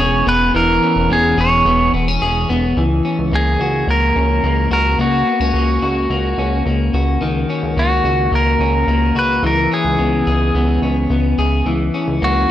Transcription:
Already playing: E3 B3 C#4 C#5
0.00 E1 G#4
0.27 E1 B3 B4
0.55 E1 E3 A#4
0.83 C#4
0.96 E1
1.10 E1 B3 G#4
1.37 E1 G#4 C#5
1.65 E1 B3
1.93 E1 B3
2.08 C#4
2.21 E1 G#4
2.49 E1 B3
2.77 C#2 E3
3.05 C#4
3.19 C#2
3.32 C#2 A#3 G#4
3.60 C#2 F#4
3.87 C#2 A#3 A#4
4.16 C#2 C#4
4.43 C#2 A#3
4.71 C#2 F#4 A#4
4.98 C#2 A#3 F#4
5.27 B3
5.40 C#2 C#4
5.54 C#2 A#3
5.82 C#2 F#4
6.10 C#2 A#3
6.38 C#2 C#4
6.65 C#2 A#3
6.94 C#2 F#4
7.21 C#2 D#3
7.50 C#4
7.63 C#2
7.77 C#2 A#3 F#4
8.04 C#2 F#4
8.32 C#2 A#3 A#4
8.59 C#2 C#4
8.87 C#2 A#3
9.15 C#2 F#4 B4
9.42 C#2 E3 A#4
9.72 C#4 G#4
9.85 C#2
9.99 C#2 B3
10.27 C#2 G#4
10.54 C#2 B3
10.82 C#2 C#4
11.10 C#2 B3
11.38 C#2 G#4
11.66 C#2 E3
11.94 C#4
12.08 C#2
12.22 C#2 A#3 F#4

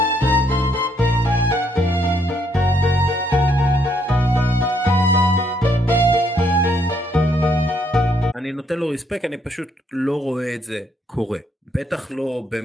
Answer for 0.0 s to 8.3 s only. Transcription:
Already playing: D#4 A4 C5 F5 A5
0.21 C2 D#4 A4 C5 F5 A#5
0.49 D#4 A4 C5 F5 C6
0.73 D#4 A4 C5 F5 C6
0.98 A#1 D4 A#4 D5 F5 A#5
1.24 D4 A#4 D5 F5 G#5
1.50 D4 A#4 D5 F5 F#5
1.69 F#5
1.75 F2 D4 A#4 D5 F5
1.80 F5
2.03 D4 A#4 D5 F5
2.28 D4 A#4 D5 F5
2.54 F#1 F#4 A#4 C#5 F#5 A#5
2.82 F#4 A#4 C#5 F#5
3.07 F#4 A#4 C#5 F#5
3.32 C#2 F#4 A#4 C#5 F#5 G#5
3.40 A#5
3.49 G#5
3.58 F#4 A#4 C#5 F#5 A#5
3.66 G#5
3.75 A#5
3.84 F#4 A#4 C#5 F#5 G#5
4.03 G#5
4.08 B1 F#4 B4 D#5 F#5
4.35 F#4 B4 D#5 F#5
4.60 F#4 B4 D#5 F#5
4.85 F#2 F#4 B4 D#5 F#5 B5
5.13 F#4 B4 D#5 F#5
5.37 F#4 B4 D#5 F#5
5.61 A#1 F4 A#4 D5 F5
5.87 F4 A#4 D5 F5
6.13 F4 A#4 D5 F5
6.37 F2 F4 A#4 D5 F5 G#5
6.64 F4 A#4 D5 F5 A#5
6.89 F4 A#4 D5 F5
7.14 D#2 F#4 A#4 D#5 F#5
7.41 F#4 A#4 D#5 F#5
7.67 F#4 A#4 D#5 F#5
7.93 A#1 F#4 A#4 D#5 F#5
8.21 F#4 A#4 D#5 F#5

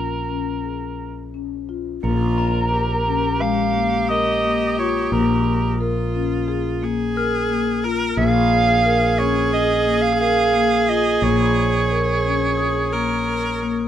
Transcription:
Already playing: A#1 F4 A#4
0.29 C#4
0.64 G#4
1.34 C#4
1.69 F4
2.02 A#1 A#3 F4 A#4
2.38 A#5
2.71 G4 A#4
3.06 C#4
3.41 G#3 F5
3.75 A#3
4.09 A#4 D#5 D#6
4.44 A#3
4.78 F4 C#5
5.12 A#1 A#3 A#4
5.80 F4 A#4
6.14 C#4
6.48 G#4
6.82 A#3 G#4
7.16 A#4 F6
7.50 A#3
7.84 F4 A#4
8.17 A#1 A#3 G#4 F5
8.85 A#4
9.19 C#4 C#5
9.53 G#4 D#5
9.86 A#3
10.02 F5
10.20 A#4 F5
10.54 A#3
10.88 F4 D#5
11.22 A#1 A#3 C#5
11.91 A#4
12.25 C#4
12.57 G#4 D#6
12.93 A#3 A#4
13.28 A#4
13.63 A#3

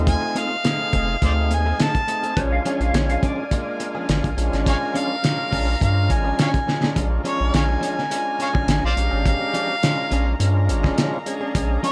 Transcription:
Already playing: D#2 A3 C4 D#4 F4 D#5
0.07 F5 G#5, kick, closed hi-hat
0.22 muted clean electric guitar stroke
0.35 A3 C4 D#4 G#4 F5, closed hi-hat
0.50 muted clean electric guitar stroke
0.64 A3 C4 D#4 G#4, snare, closed hi-hat
0.80 muted clean electric guitar stroke
0.93 F1 A3 C4 D#4 G#4, kick, closed hi-hat
1.08 muted clean electric guitar stroke
1.21 D2 A3 C4 D#4 G#4 C5 D5 F5, muted clean electric guitar stroke, kick, closed hi-hat
1.50 D#2 G#5, muted clean electric guitar stroke, closed hi-hat
1.66 A3 C4 D#4 G#4
1.79 A3 C4 D#4 G#4 A5, snare, closed hi-hat
1.95 muted clean electric guitar stroke, kick, closed hi-hat
2.07 A3 C4 D#4 G#4, muted clean electric guitar stroke, closed hi-hat
2.23 C4 D#4 G#4, closed hi-hat
2.37 A#1 F3 G#3 C#4 D4 F4 G#4 A#4 C#5 F5 G#5, kick, closed hi-hat
2.52 F5, muted clean electric guitar stroke
2.64 F3 G#3 C#4 D4 F4 G#4 C#5, closed hi-hat
2.80 A#1 F5, closed hi-hat
2.94 A#1 C#5, snare, closed hi-hat
3.10 F5, muted clean electric guitar stroke, closed hi-hat
3.22 F3 C#4 D4 G#4 D5, kick, closed hi-hat
3.38 muted clean electric guitar stroke
3.50 G#3 A#3 D4 F4, muted clean electric guitar stroke, kick, closed hi-hat
3.80 muted clean electric guitar stroke, closed hi-hat
3.95 F3 C#4 D4 G#4
4.08 G#1 F3 C#4 D4 G#4, snare, closed hi-hat
4.24 A#1, muted clean electric guitar stroke, kick, closed hi-hat
4.37 A#1 G#3 C#4 D4 F4, muted clean electric guitar stroke, closed hi-hat
4.52 G#1 C#4 D4 G#4, snare, closed hi-hat
4.66 C#5 F5 G#5 A#5, kick, closed hi-hat
4.81 muted clean electric guitar stroke
4.94 F3 C#4 D4 G#4 F5, closed hi-hat
5.10 muted clean electric guitar stroke
5.23 G#3 C#4 D4 F4, snare, closed hi-hat
5.39 muted clean electric guitar stroke
5.51 A#1 F3 C#4 D4 G#4, kick, open hi-hat
5.67 muted clean electric guitar stroke
5.80 G2 G#3 C#4 D4 F4 F5, muted clean electric guitar stroke, kick, closed hi-hat
6.09 G#1 G#5, muted clean electric guitar stroke, kick, closed hi-hat
6.24 F3 C#4 D4 G#4
6.37 F3 C#4 D4 G#4, snare, closed hi-hat
6.42 C#5 F5 G#5
6.54 muted clean electric guitar stroke, kick, closed hi-hat
6.67 G#3 C#4 D4 F4, muted clean electric guitar stroke, snare
6.82 C#4 D4 G#4, snare
6.95 A#1 F3 G#3 C#4 D4 F4 G#4 A#4 F5 A#5, kick, closed hi-hat
7.10 muted clean electric guitar stroke
7.24 F3 G#3 C#4 D4 F4 G#4, closed hi-hat
7.28 C#5
7.39 A#1, muted clean electric guitar stroke
7.54 A#1 C#5 F5 G#5, snare, closed hi-hat
7.68 muted clean electric guitar stroke
7.81 F3 C#4 D4 G#4, closed hi-hat
7.97 muted clean electric guitar stroke, snare
8.10 G#3 C#4 D4 F4, muted clean electric guitar stroke, closed hi-hat
8.39 C#5 F5 G#5, muted clean electric guitar stroke, closed hi-hat
8.54 F3 C#4 D4 G#4, kick
8.67 G#1 F3 C#4 D4 G#4, snare, closed hi-hat
8.71 G#5
8.83 A#1 C5 D5 F5, muted clean electric guitar stroke
8.96 A#1 G#3 C#4 D4 G4, muted clean electric guitar stroke, closed hi-hat
9.11 G#1 C#4 D4 G#4
9.26 F5, kick, closed hi-hat
9.41 muted clean electric guitar stroke
9.54 F3 C#4 D4 G#4, closed hi-hat
9.69 muted clean electric guitar stroke
9.82 G#3 C#4 D4 F4, snare, closed hi-hat
9.98 muted clean electric guitar stroke
10.11 A#1 F3 C#4 D4 G#4, closed hi-hat
10.26 muted clean electric guitar stroke
10.39 G2 G#3 C#4 D4 F4, muted clean electric guitar stroke, closed hi-hat
10.68 G#1, muted clean electric guitar stroke, closed hi-hat
10.83 F3 C#4 D4 G#4, kick, snare
10.97 F3 C#4 D4 G#4, snare, closed hi-hat
11.13 muted clean electric guitar stroke
11.26 G#3 C#4 D4 G#4, muted clean electric guitar stroke, closed hi-hat
11.41 C#4 D4 G#4
11.54 A#1 G#3 C#4 D4 G#4, kick, closed hi-hat
11.70 muted clean electric guitar stroke
11.83 F3 G#3 C#4 D4 F4 G#4 C#5, closed hi-hat

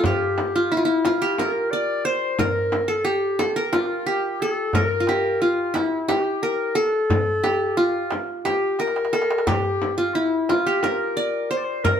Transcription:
Already playing: D4 F4 A4
0.04 G4, frame drum, darbuka dum
0.38 darbuka tek, frame drum
0.56 F4
0.71 E4
0.77 F4
0.85 E4, darbuka ka
1.05 F4, darbuka tek, frame drum
1.22 G4
1.38 A#4, darbuka tek, frame drum
1.45 A4
1.52 A#4, darbuka ka
1.71 D5, darbuka ka
2.05 C5, darbuka ka
2.39 A#4, frame drum, darbuka dum
2.72 darbuka tek, frame drum
2.88 A4
3.05 G4, darbuka ka
3.39 A4, darbuka tek, frame drum
3.56 A#4
3.73 F4, darbuka tek, frame drum
3.81 G4
3.87 F4, darbuka ka
4.06 G4, darbuka ka
4.40 A4, darbuka ka
4.73 A4 A#4, darbuka dum, frame drum
4.86 A#4
5.00 F4
5.07 G4, darbuka tek, frame drum
5.41 F4, darbuka ka
5.58 darbuka ka
5.74 E4, darbuka tek, frame drum
6.08 G4, darbuka tek, frame drum
6.26 darbuka ka
6.43 A#4, darbuka ka
6.75 A4, darbuka ka
7.10 darbuka dum, frame drum
7.44 G4, darbuka tek, frame drum
7.77 F4, darbuka ka
7.94 darbuka ka
8.11 darbuka tek, frame drum
8.45 G4, darbuka tek, frame drum
8.62 darbuka ka
8.79 A#4, darbuka tek
8.87 darbuka ka
8.96 darbuka tek
9.05 darbuka ka
9.13 A4, darbuka tek
9.22 darbuka ka
9.31 darbuka tek
9.38 darbuka ka
9.47 G4, darbuka dum, frame drum
9.82 frame drum
9.97 F4
10.14 E4
10.49 F4, darbuka tek, frame drum
10.64 G4
10.82 A#4, darbuka tek, frame drum
11.00 darbuka ka
11.17 D5, darbuka ka
11.51 C5, darbuka ka
11.57 D5
11.65 C5
11.83 A#4, frame drum, darbuka dum

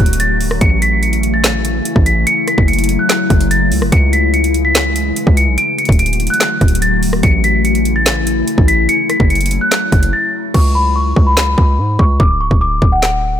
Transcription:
Already playing: D3 F#3 A3 F#4 F#6
0.00 D1
0.06 closed hi-hat
0.13 closed hi-hat
0.20 A6, closed hi-hat
0.41 C#1, open hi-hat
0.51 D1, cross-stick
0.61 A1 C#3 E3 E4 C#7, kick, closed hi-hat
0.82 B6, closed hi-hat
1.03 C#7, closed hi-hat
1.13 closed hi-hat
1.23 closed hi-hat
1.34 A6
1.44 snare, clap, closed hi-hat
1.65 closed hi-hat
1.85 closed hi-hat
1.96 A1, kick
2.06 B6, closed hi-hat
2.27 F#3 C#7, closed hi-hat
2.47 B6, cross-stick, closed hi-hat
2.58 F#1, kick
2.68 C#7, closed hi-hat
2.73 closed hi-hat
2.79 closed hi-hat
2.84 closed hi-hat
2.89 closed hi-hat
2.99 F#6
3.10 snare, clap, closed hi-hat
3.30 F#1, kick, closed hi-hat
3.41 closed hi-hat
3.51 A6, closed hi-hat
3.72 C#2, open hi-hat
3.82 F#1, cross-stick
3.92 C#2 C#3 E3 G#3 C#7, kick, closed hi-hat
4.13 B6, closed hi-hat
4.34 C#7, closed hi-hat
4.44 closed hi-hat
4.54 closed hi-hat
4.65 B6
4.75 snare, clap, closed hi-hat
4.96 closed hi-hat
5.16 closed hi-hat
5.27 C#2, kick
5.37 C#7, closed hi-hat
5.47 B1
5.58 D3 F#3 A3 F#4 D7, closed hi-hat
5.78 C#7, closed hi-hat
5.85 D1, kick, closed hi-hat
5.92 closed hi-hat
5.99 D7, closed hi-hat
6.06 closed hi-hat
6.13 closed hi-hat
6.20 closed hi-hat
6.27 F#6, closed hi-hat
6.34 closed hi-hat
6.41 snare, clap, closed hi-hat
6.61 D1, kick, closed hi-hat
6.68 closed hi-hat
6.75 closed hi-hat
6.82 A6, closed hi-hat
7.03 C#1, open hi-hat
7.13 D1, cross-stick
7.23 A1 C#3 E3 E4 C#7, kick, closed hi-hat
7.44 B6, closed hi-hat
7.65 C#7, closed hi-hat
7.75 closed hi-hat
7.85 closed hi-hat
7.96 A6
8.06 snare, clap, closed hi-hat
8.27 closed hi-hat
8.47 closed hi-hat
8.58 A1, kick
8.68 B6, closed hi-hat
8.89 F#3 A3 C#7, closed hi-hat
9.10 B6, cross-stick, closed hi-hat
9.20 F#1, kick
9.30 C#7, closed hi-hat
9.35 closed hi-hat
9.41 closed hi-hat
9.46 closed hi-hat
9.51 closed hi-hat
9.61 F#6
9.72 snare, clap, closed hi-hat
9.92 F#1, kick, closed hi-hat
10.03 closed hi-hat
10.13 A6
10.54 C#2 C#6, kick, crash
10.75 B5
10.96 C#6
11.16 C#2, kick
11.27 B5
11.37 snare, clap
11.58 C#2, kick
11.78 G#2
11.99 C#2 C#6, kick
12.20 D1 D6, kick
12.41 C#1 C#6
12.51 D1, kick
12.61 D6
12.82 D1, kick
12.92 F#5
13.03 snare, clap

